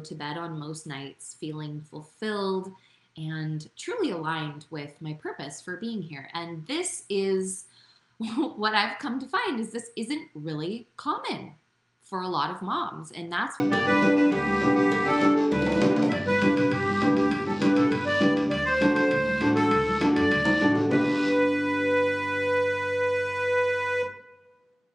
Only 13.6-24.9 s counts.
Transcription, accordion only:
13.71 13.86 D5 loud
13.86 14.14 B4 loud
14.16 14.30 B4 medium
14.31 14.75 G4 medium
14.76 15.07 G4 medium
15.06 15.34 A4 loud
15.51 15.93 B4 medium
16.08 16.18 D5 loud
16.08 16.12 E5 medium
16.27 16.55 B4 loud
16.57 16.72 B4 medium
16.72 17.14 G4 medium
17.16 17.44 G4 medium
17.46 17.53 A4 medium
17.61 17.76 B4 medium
17.76 17.90 A4 medium
17.90 18.04 B4 medium
18.06 18.34 D5 loud
18.50 18.64 D5 loud
18.65 18.93 C5 medium
18.95 19.51 C5 medium
19.55 19.98 A4 medium
20.00 20.07 A4 medium
20.16 20.72 D5 medium
20.90 24.02 B4 medium

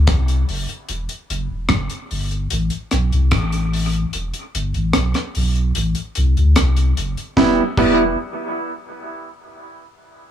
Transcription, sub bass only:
0.09 0.44 C2 medium
0.49 0.67 F#1 medium
0.90 1.08 E1 loud
1.30 1.48 F#1 loud
1.51 1.68 E1 medium
1.71 1.89 F#1 medium
2.12 2.47 G1 medium
2.52 2.70 A1 loud
2.93 3.11 B1 medium
3.13 3.31 C2 medium
3.33 4.05 A1 medium
4.15 4.32 E1 loud
4.55 4.73 G1 loud
4.76 4.93 A1 medium
4.96 5.14 B1 medium
5.36 5.72 B1 medium
5.77 5.95 A1 loud
6.18 6.35 C2 loud
6.38 6.55 D2 medium
6.57 6.93 C2 medium
6.98 7.16 F#1 medium
7.38 7.60 E1 loud
7.78 8.16 E1 loud

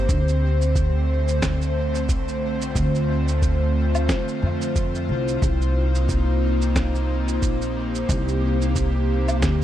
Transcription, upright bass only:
0.09 2.09 D2 loud
2.09 2.73 C2 loud
2.75 4.06 D2 medium
4.42 5.06 F2 medium
5.09 5.39 C2 medium
5.42 7.42 C2 loud
7.42 8.06 A#1 loud
8.09 9.42 C2 loud
9.42 9.64 D2 medium

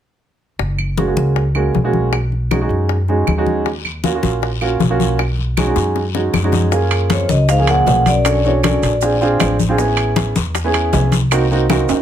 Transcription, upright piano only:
0.97 1.04 G#3 medium
0.97 1.04 A#3 medium
0.97 1.05 C#4 medium
0.97 1.04 F#4 medium
1.07 1.41 G#3 medium
1.07 1.41 A#3 medium
1.07 1.41 C#4 medium
1.07 1.41 F#4 medium
1.55 1.75 G#3 medium
1.55 1.75 A#3 medium
1.55 1.75 C#4 medium
1.55 1.75 F#4 medium
1.83 2.12 G#3 medium
1.83 2.13 A#3 medium
1.83 2.13 C#4 medium
1.83 2.13 F#4 medium
2.51 2.58 G#3 medium
2.51 2.58 C#4 medium
2.51 2.58 D#4 medium
2.51 2.58 F#4 medium
2.60 2.94 G#3 medium
2.60 2.94 C#4 medium
2.60 2.94 D#4 medium
2.60 2.95 F#4 medium
3.09 3.29 G#3 medium
3.09 3.29 C#4 medium
3.09 3.29 D#4 medium
3.09 3.29 F#4 medium
3.37 3.66 G#3 medium
3.37 3.66 C#4 medium
3.37 3.66 D#4 medium
3.37 3.66 F#4 medium
4.04 4.11 A#3 medium
4.04 4.11 C#4 medium
4.04 4.11 F4 medium
4.04 4.11 F#4 medium
4.15 4.48 A#3 medium
4.15 4.48 C#4 medium
4.15 4.48 F4 medium
4.15 4.48 F#4 medium
4.61 4.81 A#3 medium
4.61 4.82 C#4 medium
4.61 4.82 F4 medium
4.61 4.82 F#4 medium
4.90 5.19 A#3 medium
4.90 5.19 C#4 medium
4.90 5.19 F4 medium
4.90 5.19 F#4 medium
5.57 5.64 G#3 medium
5.57 5.64 C#4 medium
5.57 5.64 D#4 medium
5.57 5.64 F#4 medium
5.67 6.00 G#3 medium
5.67 6.00 C#4 medium
5.67 6.01 D#4 medium
5.67 6.01 F#4 medium
6.14 6.35 G#3 medium
6.14 6.35 C#4 medium
6.14 6.35 D#4 medium
6.14 6.35 F#4 medium
6.43 6.72 G#3 medium
6.43 6.71 C#4 medium
6.43 6.73 D#4 medium
6.43 6.73 F#4 medium
6.71 7.25 A#3 medium
6.71 7.26 C#4 medium
6.71 7.26 F4 medium
6.71 7.26 G#4 medium
7.58 8.06 F3 medium
7.58 8.05 A#3 medium
7.58 8.05 C#4 medium
7.58 8.06 G#4 medium
8.25 8.39 C#4 medium
8.25 8.39 D4 medium
8.25 8.39 F#4 medium
8.25 8.39 A4 medium
8.44 8.58 C#4 medium
8.44 8.58 D4 medium
8.44 8.58 F#4 medium
8.44 8.58 A4 medium
8.63 8.90 C#4 medium
8.63 8.90 D4 medium
8.63 8.91 F#4 medium
8.63 8.91 A4 medium
9.02 9.15 C4 medium
9.02 9.16 D4 medium
9.02 9.16 F4 medium
9.02 9.16 G#4 medium
9.21 9.55 C4 medium
9.21 9.55 D4 medium
9.21 9.55 F4 medium
9.21 9.55 G#4 loud
9.69 9.76 C4 medium
9.69 9.76 D4 medium
9.69 9.76 F4 medium
9.69 9.76 G#4 medium
9.78 10.32 B3 medium
9.78 10.32 C#4 medium
9.78 10.33 E4 medium
9.78 10.33 G#4 medium
10.64 11.11 B3 medium
10.64 11.12 C#4 medium
10.64 11.12 E4 medium
10.64 11.12 G#4 loud
11.32 11.45 A#3 medium
11.32 11.45 C4 medium
11.32 11.45 D#4 medium
11.32 11.45 F#4 loud
11.51 11.64 A#3 medium
11.51 11.64 C4 medium
11.51 11.65 D#4 medium
11.51 11.65 F#4 medium
11.69 11.96 A#3 medium
11.69 11.97 C4 medium
11.69 11.97 D#4 medium
11.69 11.97 F#4 medium

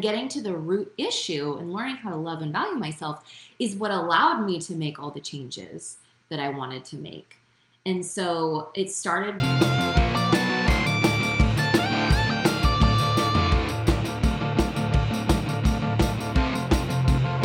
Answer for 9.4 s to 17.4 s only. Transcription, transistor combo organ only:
9.42 9.56 F4 medium
9.42 9.55 A4 medium
9.42 9.55 C5 medium
9.59 9.72 F4 medium
9.59 9.72 A4 medium
9.59 9.72 C5 medium
9.78 9.91 F4 loud
9.78 9.91 A4 medium
9.78 9.91 C5 loud
9.94 10.08 F4 loud
9.94 10.07 A#4 loud
9.94 10.08 F5 loud
10.15 10.27 F4 medium
10.15 10.27 A#4 medium
10.15 10.27 F5 medium
10.29 10.43 F#4 loud
10.29 10.43 B4 loud
10.29 10.43 F#5 loud
10.49 10.62 F#4 medium
10.49 10.62 B4 medium
10.49 10.62 F#5 medium
10.65 10.78 A4 loud
10.65 10.78 D5 medium
10.65 10.79 F5 loud
10.85 10.97 A4 medium
10.85 10.97 D5 medium
10.85 10.98 F5 medium
11.05 11.16 A4 medium
11.05 11.17 D5 medium
11.05 11.16 F5 medium
11.22 11.34 A4 medium
11.22 11.33 D5 medium
11.22 11.34 F5 medium
11.39 11.51 A4 loud
11.39 11.51 D5 medium
11.39 11.51 F5 loud
11.57 11.69 A4 medium
11.57 11.69 D5 medium
11.57 11.70 F5 medium
11.77 11.88 A4 loud
11.77 11.88 D5 loud
11.77 11.88 F5 loud
11.94 12.06 A4 medium
11.94 12.05 D5 medium
11.94 12.05 F5 medium
12.10 12.22 A4 loud
12.10 12.22 D5 loud
12.10 12.22 F5 loud
12.29 12.41 A4 medium
12.29 12.40 D5 medium
12.29 12.41 F5 medium
12.48 12.59 A4 medium
12.48 12.58 D5 medium
12.48 12.59 F5 loud
12.63 12.75 A4 medium
12.63 12.76 D5 medium
12.63 12.75 F5 medium
12.81 12.93 A4 loud
12.81 12.93 D5 medium
12.81 12.93 F5 loud
13.01 13.12 A4 medium
13.01 13.12 D5 medium
13.01 13.12 F5 medium
13.17 13.30 A4 loud
13.17 13.29 D5 loud
13.17 13.30 F5 loud
13.36 13.47 A4 loud
13.36 13.48 D5 medium
13.36 13.47 F5 loud
13.50 13.63 A4 loud
13.50 13.63 D5 loud
13.50 13.63 F5 loud
13.71 13.83 A4 medium
13.71 13.82 D5 medium
13.71 13.83 F5 loud
13.90 14.01 A4 medium
13.90 14.01 D5 medium
13.90 14.01 F5 loud
14.08 14.18 A4 medium
14.08 14.18 D5 medium
14.08 14.18 F5 loud
14.25 14.36 A4 medium
14.25 14.36 D5 medium
14.25 14.36 F5 loud
14.39 14.53 A4 loud
14.39 14.52 D5 loud
14.39 14.53 F5 loud
14.56 14.69 A4 loud
14.56 14.69 D5 loud
14.56 14.69 F5 loud
14.75 14.87 A4 medium
14.75 14.87 D5 medium
14.75 14.88 F5 loud
14.90 15.04 A4 loud
14.90 15.04 D5 loud
14.90 15.04 F5 loud
15.09 15.22 A4 medium
15.09 15.23 D5 medium
15.09 15.23 F5 loud
15.26 15.40 A4 medium
15.26 15.41 D5 medium
15.26 15.40 F5 loud
15.48 15.60 A4 medium
15.48 15.60 D5 medium
15.48 15.59 F5 loud
15.66 15.77 A4 medium
15.66 15.78 D5 medium
15.66 15.78 F5 medium
15.82 15.95 A4 loud
15.82 15.94 D5 loud
15.82 15.95 F5 loud
15.99 16.13 A4 loud
15.99 16.13 D5 loud
15.99 16.12 F5 loud
16.21 16.32 A4 medium
16.21 16.32 D5 medium
16.21 16.32 F5 loud
16.35 16.48 A4 loud
16.35 16.48 C5 loud
16.35 16.48 F5 loud
16.54 16.66 A4 medium
16.54 16.66 C5 medium
16.54 16.66 F5 loud
16.70 16.83 A4 medium
16.70 16.83 C5 medium
16.70 16.83 F5 loud
16.88 17.01 A4 medium
16.88 17.01 C5 medium
16.88 17.01 F5 loud
17.04 17.18 A4 medium
17.04 17.18 C5 medium
17.04 17.18 F5 medium
17.24 17.37 A4 loud
17.24 17.37 C5 loud
17.24 17.37 F5 loud
17.38 17.44 A4 loud
17.38 17.44 C5 loud
17.38 17.44 F5 loud

